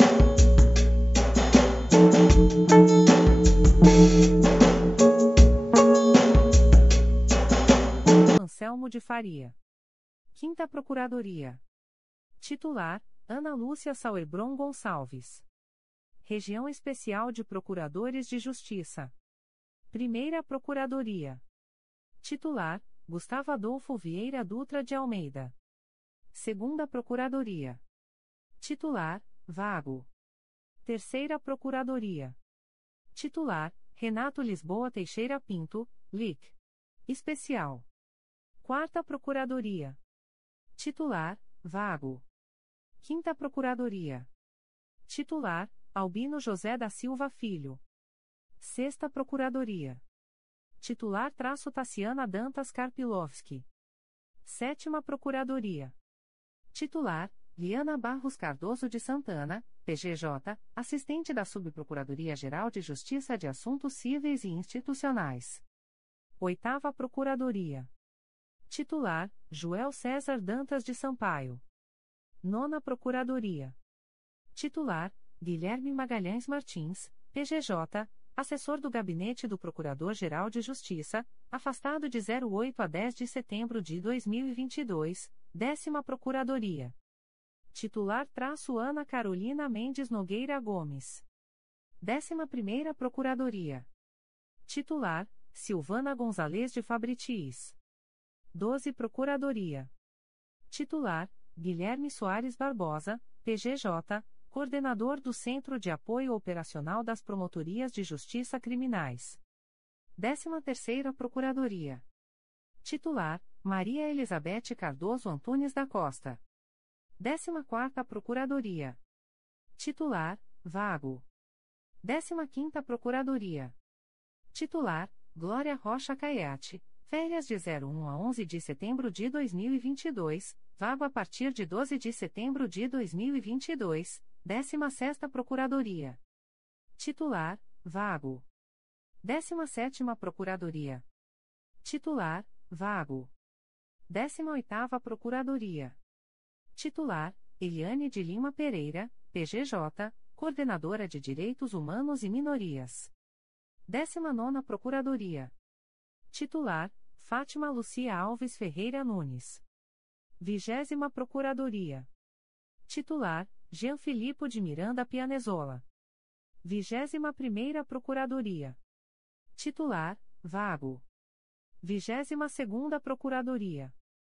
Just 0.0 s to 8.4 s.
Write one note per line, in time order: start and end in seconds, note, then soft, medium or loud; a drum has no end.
0.00 1.86 A#3 medium
0.00 1.87 G#4 medium
0.00 1.88 C#5 medium
0.00 snare medium
0.20 kick medium
0.38 1.88 A#1 medium
0.38 closed hi-hat medium
0.38 shaker medium
0.58 kick medium
0.58 shaker soft
0.76 closed hi-hat medium
0.76 shaker soft
1.15 snare soft
1.15 closed hi-hat medium
1.15 shaker medium
1.35 snare soft
1.35 triangle medium
1.35 shaker medium
1.53 snare loud
1.53 closed hi-hat medium
1.53 shaker soft
1.91 2.64 F3 medium
1.91 2.64 D#4 medium
1.91 2.65 A4 medium
1.91 snare soft
1.91 closed hi-hat medium
1.91 shaker medium
2.12 snare medium
2.12 triangle medium
2.12 shaker soft
2.29 2.47 F1 medium
2.29 kick loud
2.29 closed hi-hat medium
2.29 shaker soft
2.50 closed hi-hat soft
2.67 3.79 F3 medium
2.67 3.80 D#4 medium
2.67 closed hi-hat medium
2.67 shaker medium
2.72 3.81 A4 loud
2.87 triangle medium
2.87 shaker medium
3.07 snare loud
3.07 closed hi-hat medium
3.07 shaker soft
3.27 kick medium
3.45 4.95 F1 medium
3.45 closed hi-hat medium
3.45 shaker loud
3.65 kick medium
3.65 shaker medium
3.82 4.93 F3 medium
3.82 4.95 D#4 medium
3.82 open hi-hat medium
3.82 shaker soft
3.87 4.96 A4 medium
4.22 closed hi-hat medium
4.22 shaker medium
4.42 snare soft
4.42 shaker soft
4.60 snare loud
4.60 closed hi-hat medium
4.60 shaker soft
4.98 5.71 A#3 medium
4.98 5.72 G#4 medium
4.98 5.72 C#5 medium
4.98 closed hi-hat medium
4.98 shaker medium
5.19 shaker medium
5.37 5.55 A#1 medium
5.37 kick loud
5.37 closed hi-hat medium
5.37 shaker soft
5.74 8.01 A#3 medium
5.74 8.02 G#4 medium
5.74 closed hi-hat medium
5.74 shaker loud
5.78 8.03 C#5 loud
5.95 triangle medium
5.95 shaker medium
6.14 snare loud
6.14 closed hi-hat medium
6.14 shaker soft
6.35 kick medium
6.52 8.03 A#1 loud
6.52 closed hi-hat medium
6.52 shaker medium
6.72 kick medium
6.72 shaker soft
6.90 closed hi-hat medium
6.90 shaker soft
7.29 snare soft
7.29 closed hi-hat medium
7.29 shaker medium
7.49 snare soft
7.49 triangle medium
7.49 shaker soft
7.67 snare loud
7.67 closed hi-hat medium
7.67 shaker soft
8.06 8.38 F3 medium
8.06 8.38 D#4 medium
8.06 8.38 A4 medium
8.06 snare soft
8.06 closed hi-hat medium
8.06 shaker medium
8.26 snare medium
8.26 triangle medium
8.26 shaker medium